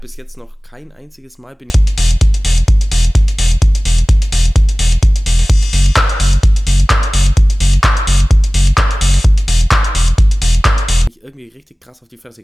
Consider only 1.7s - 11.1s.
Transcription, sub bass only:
X:1
M:4/4
L:1/8
Q:"Swing 16ths" 1/4=128
K:Emix
V:1 name="Sub bass" clef=bass
z E,,, z E,,, z E,,, z E,,, | z E,,, z E,,, z E,,, z E,,, | z F,,, z F,,, z F,,, z F,,, | z F,,, z F,,, z F,,, z F,,, |
z E,,, z E,,, z E,,, z E,,, |]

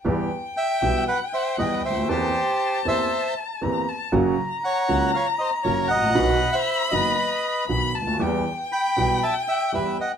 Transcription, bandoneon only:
X:1
M:4/4
L:1/16
Q:1/4=118
K:Em
V:1 name="Bandoneon"
z4 [eg]4 [Bf]2 [ce]2 [B^d]2 [ce]2 | [Gc]6 [ce]4 z6 | z4 [^cf]4 [c=f]2 [=c^d]2 [^A^c]2 [d^f]2- | [^df]3 [ce]3 [Bd]6 z4 |
z4 [gb]4 [ea]2 [eg]2 [Be]2 [^df]2 |]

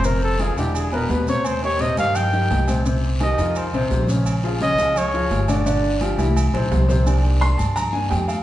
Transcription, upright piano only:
X:1
M:4/4
L:1/8
Q:1/4=171
K:Fm
V:1 name="Upright piano"
[C,Cc]2 [E,EF] [=D,=D=E]2 [=B,,=B,=B]2 [C,Cc]- | [C,Cc] [E,EG] [C,Cc] [E,EG]2 [E,EG]2 [C,Cc] | [C,Cc]2 [E,EG] [E,EF]2 [C,Cc]2 [D,Dd]- | [D,Dd] [F,FA] [D,Dd] [F,FA]2 [F,FA]2 [=D,=D=d] |
[=D,=D=d]2 [F,FG] [=E,=EG]2 [C,Cc]2 [C,Cc] | [K:Cm] z2 c' =a b _a g f |]
V:2 name="Upright piano"
z8 | z8 | z8 | z8 |
z8 | [K:Cm] [E,B,D]3 z2 [E,B,D] z2 |]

